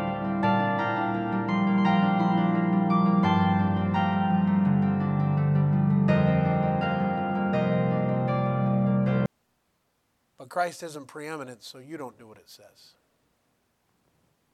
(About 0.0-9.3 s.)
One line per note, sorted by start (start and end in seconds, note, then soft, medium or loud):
0.00 0.46 D2 medium
0.00 0.45 A2 medium
0.00 0.46 A3 soft
0.00 0.23 C4 medium
0.00 0.58 D4 medium
0.00 2.93 F4 medium
0.00 0.46 A4 medium
0.00 0.46 C5 medium
0.00 0.42 D5 medium
0.00 0.45 E5 medium
0.00 0.42 F5 medium
0.07 0.37 G3 soft
0.24 0.45 C4 medium
0.43 3.27 A#2 medium
0.43 4.33 D5 medium
0.43 0.78 F5 medium
0.43 1.02 A5 medium
0.59 0.95 D4 medium
0.78 1.08 E4 soft
0.78 1.84 F5 medium
0.78 1.84 G5 medium
0.78 1.83 A#5 medium
0.96 2.01 D4 medium
1.14 1.66 A#3 medium
1.32 2.71 G3 medium
1.48 1.78 F3 medium
1.48 1.76 C6 loud
1.67 2.54 A#3 medium
1.78 1.88 C6 medium
1.84 2.89 F3 medium
1.84 3.94 F5 medium
1.84 3.23 G5 medium
1.84 3.93 A#5 loud
2.02 2.36 D4 medium
2.19 2.49 E4 medium
2.19 3.22 C6 loud
2.37 3.58 D4 medium
2.55 3.05 A#3 medium
2.72 4.11 G3 medium
2.90 3.19 F3 soft
2.90 6.12 D6 medium
3.06 6.80 A#3 medium
3.23 6.11 G2 medium
3.23 3.94 G5 medium
3.23 6.12 A5 medium
3.23 7.13 C6 loud
3.41 3.75 C4 medium
3.59 3.89 D4 medium
3.76 4.81 C4 medium
3.93 4.46 A3 medium
3.93 6.80 F5 medium
3.93 7.85 G5 medium
3.93 7.84 A#5 medium
4.12 5.54 G3 medium
4.30 4.60 F3 soft
4.47 5.36 A3 medium
4.65 6.12 D3 medium
4.82 5.18 C4 medium
5.00 5.31 D4 medium
5.19 6.26 C4 medium
5.37 5.89 A3 medium
5.55 6.98 G3 medium
5.73 6.03 F3 soft
5.90 6.11 A3 medium
6.08 9.10 F2 medium
6.08 6.81 A#4 medium
6.08 6.81 C5 medium
6.08 7.52 D#5 loud
6.27 6.61 C4 medium
6.45 6.76 D4 medium
6.63 7.70 C4 medium
6.81 7.34 A#3 soft
6.81 7.53 A#4 medium
6.81 7.53 C5 medium
6.81 9.26 F5 medium
7.00 8.44 G3 medium
7.17 7.48 F3 soft
7.35 8.26 A#3 medium
7.53 9.10 C3 medium
7.53 9.26 A#4 medium
7.53 9.05 C5 medium
7.53 9.26 D#5 medium
7.72 8.07 C4 soft
7.91 8.23 D4 soft
8.09 9.26 C4 soft
8.27 8.85 A#3 medium
8.27 9.26 D5 medium
8.46 9.26 G3 soft
8.66 9.00 F3 soft
8.86 9.26 A#3 soft
9.06 9.26 C2 medium
9.06 9.26 F4 medium
9.06 9.26 G4 medium
9.06 9.26 C5 medium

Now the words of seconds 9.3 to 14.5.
But Christ isn't preeminent, so you don't do what it says.